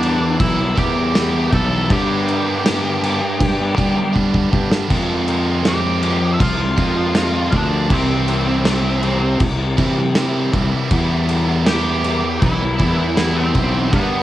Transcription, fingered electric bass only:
0.00 0.36 E2 loud
0.40 0.74 B1 loud
0.77 1.48 E2 medium
1.52 1.87 B1 loud
1.90 3.36 G2 loud
3.40 3.75 G2 loud
3.78 4.49 G3 loud
4.53 4.70 G2 medium
4.90 6.36 F2 loud
6.40 6.75 C2 loud
6.78 7.49 F2 medium
7.53 7.88 D2 loud
7.90 9.37 C2 loud
9.40 9.75 C2 loud
9.78 10.49 C3 loud
10.54 10.71 C2 medium
10.91 12.38 E2 loud
12.42 12.77 B1 loud
12.80 13.51 E2 loud
13.55 13.90 B1 loud
13.93 14.22 G2 loud

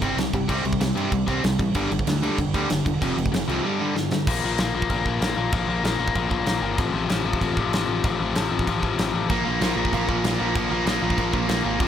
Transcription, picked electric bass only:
0.02 0.12 G1 medium
0.17 0.28 C2 medium
0.33 0.44 G1 medium
0.49 0.60 C2 loud
0.64 0.75 C2 medium
0.80 0.91 C2 medium
0.97 1.07 G2 medium
1.12 1.22 C2 medium
1.28 1.39 C2 medium
1.44 1.54 C2 medium
1.59 1.70 A1 medium
1.75 1.86 G1 loud
1.92 2.02 G1 medium
2.07 2.28 D2 loud
2.38 2.49 F1 medium
2.54 2.65 D2 loud
2.71 2.81 G1 medium
2.86 2.96 E1 medium
3.02 3.12 F1 loud
3.17 3.28 F1 loud
3.33 3.43 F1 loud
3.49 3.59 C2 medium
4.27 4.39 A#1 loud
4.44 4.55 A#1 medium
4.59 4.71 A#1 loud
4.74 4.86 A#1 medium
4.90 5.02 A#1 medium
5.05 5.18 A#1 medium
5.21 5.33 A#1 loud
5.37 5.49 A#1 medium
5.53 5.65 A#1 loud
5.68 5.80 A#1 loud
5.83 5.96 A#1 medium
5.99 6.12 A#1 medium
6.16 6.28 A#1 medium
6.31 6.43 A#1 medium
6.47 6.59 A#1 medium
6.62 6.74 G1 loud
6.79 6.91 A1 loud
6.94 7.06 A1 loud
7.10 7.22 A1 loud
7.25 7.37 A1 medium
7.41 7.53 A1 loud
7.57 7.69 A1 medium
7.72 7.85 A1 medium
7.88 8.00 A1 medium
8.04 8.16 A1 loud
8.20 8.32 A1 medium
8.37 8.48 A1 loud
8.52 8.64 A1 medium
8.68 8.80 A1 medium
8.82 8.95 A1 medium
8.99 9.11 A1 loud
9.14 9.26 A1 medium
9.30 9.42 A#1 loud
9.46 9.58 A#1 medium
9.61 9.73 A#1 medium
9.76 9.88 A#1 medium
9.93 10.05 A#1 medium
10.08 10.20 A#1 medium
10.24 10.36 A#1 medium
10.40 10.52 A#1 loud
10.56 10.68 A#1 loud
10.71 10.83 A#1 loud
10.86 10.98 A#1 loud
11.03 11.15 A#1 medium
11.18 11.30 A#1 medium
11.33 11.45 A#1 loud
11.49 11.61 A#1 loud
11.65 11.77 G#1 medium
11.80 11.87 A1 loud

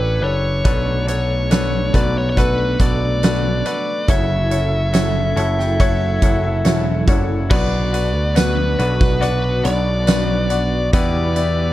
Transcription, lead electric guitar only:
0.00 0.24 B4 medium
0.24 1.05 C#5 medium
1.09 1.96 C#5 medium
1.96 2.17 D5 medium
2.18 2.28 C#5 medium
2.30 2.37 C#5 medium
2.39 2.78 B4 medium
2.81 3.66 D5 medium
3.67 4.10 D5 medium
4.10 7.05 E5 medium
7.51 8.37 D5 medium
8.37 9.22 B4 medium
9.23 9.65 B4 medium
9.65 10.90 D5 medium
10.94 11.73 D5 medium

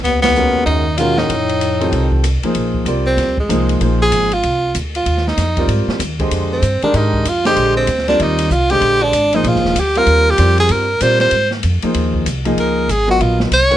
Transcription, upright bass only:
0.03 0.51 C#2 medium
0.55 muted upright bass stroke soft
0.66 1.26 D#2 medium
1.29 1.89 F2 medium
1.92 2.40 C2 medium
2.43 muted upright bass stroke soft
2.55 2.85 A#1 medium
2.85 3.16 C2 medium
3.17 3.48 D2 medium
3.49 3.80 C2 medium
3.81 4.11 A#1 medium
4.12 4.42 G#1 medium
4.44 4.74 C2 medium
4.75 5.05 D2 medium
5.06 5.36 D#2 medium
5.37 5.67 F2 medium
5.68 5.86 G#2 medium
5.88 muted upright bass stroke soft
5.99 6.30 D#2 medium
6.31 6.62 F2 medium
6.62 6.81 G2 medium
6.83 muted upright bass stroke soft
6.94 7.24 G#2 medium
7.25 7.55 F2 medium
7.56 7.87 A#1 medium
7.88 8.18 D2 medium
8.20 8.49 D#2 loud
8.50 8.80 C2 medium
8.81 9.12 A#1 medium
9.13 9.43 G#1 medium
9.44 9.54 A#1 medium
9.54 9.64 G1 medium
9.65 9.75 D#1 medium
9.75 10.06 D2 medium
10.07 10.37 D#2 medium
10.39 10.69 F2 loud
10.69 11.00 G2 loud
11.01 11.31 A#2 medium
11.32 11.62 G#2 medium
11.64 11.82 F2 medium
11.84 muted upright bass stroke soft
11.95 12.25 D#2 medium
12.26 12.56 C2 medium
12.57 12.87 C#2 medium
12.88 13.19 G#1 medium
13.20 13.50 A#1 medium
13.51 13.77 C2 medium

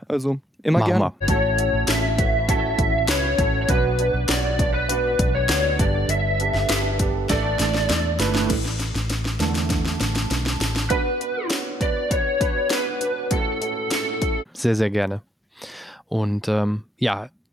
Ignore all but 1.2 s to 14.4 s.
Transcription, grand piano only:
1.28 2.14 A2 medium
1.28 2.14 A3 medium
1.28 1.55 C#4 medium
1.28 1.55 E4 medium
1.28 1.55 F#4 medium
1.28 1.55 A4 loud
1.58 1.85 C#4 medium
1.58 1.85 E4 medium
1.58 1.85 F#4 medium
1.58 1.85 A4 medium
1.88 2.15 C#4 medium
1.88 2.15 E4 medium
1.88 2.15 F#4 medium
1.88 2.15 A4 medium
2.18 2.45 C#4 medium
2.18 2.45 E4 medium
2.18 2.45 F#4 medium
2.18 2.45 B4 medium
2.48 2.75 C#4 medium
2.48 2.75 E4 medium
2.48 2.75 F#4 medium
2.48 2.75 A4 loud
2.79 3.05 C#4 medium
2.79 3.05 E4 medium
2.79 3.05 F#4 medium
2.79 3.05 A4 medium
3.09 3.35 C#4 medium
3.09 3.35 E4 medium
3.09 3.35 F#4 medium
3.09 3.35 B4 medium
3.39 3.65 C#4 medium
3.39 3.65 E4 medium
3.39 3.66 F#4 medium
3.39 3.65 A4 medium
3.69 4.55 B2 medium
3.69 4.55 F#3 medium
3.69 3.95 B3 medium
3.69 3.95 D4 medium
3.69 3.95 F#4 medium
3.69 3.96 B4 medium
3.99 4.26 B3 medium
3.99 4.26 D4 medium
3.99 4.26 F#4 medium
3.99 4.26 D5 medium
4.29 4.56 B3 medium
4.29 4.56 D4 medium
4.29 4.56 F#4 medium
4.29 4.56 C#5 medium
4.59 4.86 B3 medium
4.59 4.86 D4 medium
4.59 4.86 F#4 medium
4.59 4.86 D5 medium
4.88 5.15 B3 loud
4.88 5.16 D4 medium
4.88 5.16 F#4 medium
4.88 5.16 B4 medium
5.19 5.46 B3 medium
5.19 5.46 D4 medium
5.19 5.46 F#4 medium
5.19 5.46 D5 medium
5.49 5.76 B3 medium
5.49 5.76 D4 medium
5.49 5.76 F#4 medium
5.49 5.76 D5 medium
5.79 6.66 G2 medium
5.79 6.65 D3 medium
5.79 6.32 B3 medium
5.79 6.32 D4 medium
5.79 6.32 G4 medium
5.79 6.32 A4 medium
6.40 6.66 B3 medium
6.40 6.66 D4 medium
6.40 6.66 G4 medium
6.40 6.66 A4 medium
6.69 6.96 B3 medium
6.69 6.96 D4 medium
6.69 6.96 G4 medium
6.69 6.96 A4 medium
6.99 7.26 B3 medium
6.99 7.26 D4 medium
6.99 7.26 G4 medium
6.99 7.26 A4 medium
7.29 8.16 A2 medium
7.29 8.16 E3 medium
7.29 7.56 A3 medium
7.29 7.56 D4 medium
7.29 7.56 E4 medium
7.29 7.56 A4 loud
7.60 7.86 A3 medium
7.60 7.86 D4 medium
7.60 7.86 E4 medium
7.60 7.86 A4 medium
7.89 8.16 A3 medium
7.89 8.16 D4 medium
7.89 8.16 E4 medium
7.89 8.16 A4 medium
8.19 8.46 A3 medium
8.19 8.46 D4 medium
8.19 8.46 E4 medium
8.19 8.46 B4 medium
9.39 9.80 D3 soft
9.39 9.80 E3 soft
9.39 9.80 A3 medium
10.90 11.17 B3 medium
10.90 11.17 D4 medium
10.90 11.17 F#4 medium
10.90 11.17 B4 medium
11.20 11.47 B3 medium
11.20 11.47 D4 medium
11.20 11.47 F#4 soft
11.20 11.47 B4 medium
11.50 11.77 B3 medium
11.50 11.77 D4 medium
11.50 11.77 F#4 medium
11.50 11.77 C#5 medium
11.80 12.07 B3 medium
11.80 12.08 D4 medium
11.80 12.07 F#4 soft
11.80 12.08 B4 medium
12.10 12.37 B3 medium
12.10 12.37 D4 medium
12.10 12.37 F#4 medium
12.10 12.37 B4 medium
12.40 12.67 B3 medium
12.40 12.67 D4 medium
12.40 12.67 F#4 medium
12.40 12.68 B4 medium
12.70 12.97 B3 medium
12.70 12.97 D4 medium
12.70 12.97 F#4 medium
12.70 12.97 B4 medium
13.00 13.27 B3 medium
13.00 13.27 D4 medium
13.00 13.28 F#4 medium
13.00 13.28 B4 medium
13.30 14.17 A2 soft
13.30 13.58 C#4 medium
13.30 13.58 E4 medium
13.30 13.58 F#4 medium
13.30 13.58 A4 medium
13.61 13.88 C#4 medium
13.61 13.88 E4 medium
13.61 13.88 F#4 medium
13.61 13.88 A4 medium
13.91 14.18 C#4 medium
13.91 14.18 E4 soft
13.91 14.18 F#4 soft
13.91 14.18 A4 medium
14.21 14.45 C#4 medium
14.21 14.45 E4 medium
14.21 14.45 F#4 medium
14.21 14.45 A4 medium

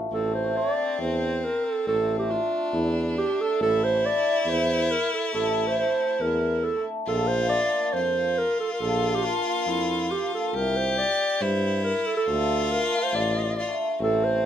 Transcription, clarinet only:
0.13 0.32 A4 medium
0.35 0.58 C5 medium
0.57 0.99 D5 medium
1.02 1.45 C5 medium
1.44 1.66 A#4 medium
1.65 1.86 A4 medium
1.88 2.17 A4 loud
2.19 2.32 G4 medium
2.31 2.77 F4 medium
2.75 3.17 E4 medium
3.18 3.42 G4 medium
3.41 3.61 A4 medium
3.62 3.85 A4 loud
3.84 4.07 C5 medium
4.06 4.41 D5 loud
4.41 4.51 D5 medium
4.49 4.92 C5 medium
4.91 5.12 A#4 medium
5.14 5.33 A4 medium
5.34 5.69 A4 medium
5.67 5.78 C5 medium
5.79 6.23 C5 medium
6.21 6.65 A#4 medium
6.64 6.86 A4 medium
7.08 7.29 A4 medium
7.28 7.49 C5 medium
7.49 7.95 D5 medium
7.93 8.39 C5 medium
8.38 8.59 A#4 medium
8.60 8.72 A4 medium
8.73 8.82 A#4 medium
8.80 9.16 A4 medium
9.14 9.26 G4 medium
9.24 9.70 F4 medium
9.69 10.13 E4 medium
10.11 10.33 G4 medium
10.34 10.58 A4 medium
10.57 10.78 A#4 medium
10.77 11.00 C5 medium
10.98 11.43 D5 medium
11.42 11.83 C5 medium
11.84 12.08 A#4 medium
12.06 12.16 A4 medium
12.17 12.73 A4 medium
12.72 13.05 A#4 medium
13.03 13.16 C5 medium
13.15 13.79 D5 medium
14.03 14.25 A4 medium
14.24 14.45 C5 medium

